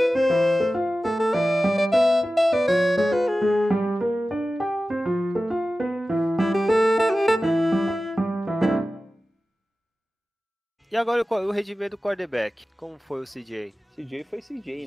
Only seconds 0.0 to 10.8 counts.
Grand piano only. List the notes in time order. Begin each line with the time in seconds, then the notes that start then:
0.15 C4 C5
0.30 E3 E4
0.60 A3 A4
0.75 F4 F5
1.05 A3 A4
1.34 E3 E4
1.64 G3 G4
1.93 B3 B4
2.23 E4 E5
2.52 B3 B4
2.68 F3 F4
2.97 G#3 G#4
3.11 F4 F5
3.42 G#3 G#4
3.71 G3 G4
4.01 A#3 A#4
4.31 D4 D5
4.60 G4 G5
4.90 C4 C5
5.05 F3 F4
5.35 A3 A4
5.50 F4 F5
5.80 B3 B4
6.09 E3 E4
6.39 G3 G4
6.68 A3 A4
6.98 E4 E5
7.28 A3 A4
7.42 E3 E4
7.72 G3 G4
7.87 E4 E5
8.17 G3 G4
8.47 E3 E4
8.61 C3 G3 A3 C4 D4 E4